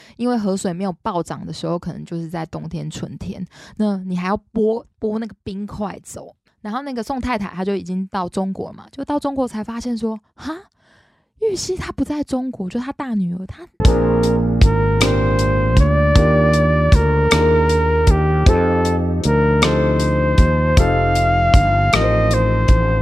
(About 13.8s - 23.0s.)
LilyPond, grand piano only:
\new Staff \with { instrumentName = "Grand piano" } { \time 6/8 \key f \dorian \tempo 4. = 52 <bes, bes c' d' aes'>4 r8 <bes, bes c' d' g'>4 r8 | <ees bes d' f' g'>4 r8 <ees bes d' f' aes' bes'>4 r8 | <f c' ees' g' a'>4 r8 <f c' ees' g' a'>4 r8 | <f c' ees' g' a'>4 r8 <f c' ees' g' bes' c''>4 r8 | }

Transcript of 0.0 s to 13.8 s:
因为河水没有暴涨的时候，可能就是在冬天、春天，那你还要拨拨那个冰块走。然后那个宋太太她就已经到中国嘛，就到中国才发现说，哈，玉溪她不在中国，就她大女儿她。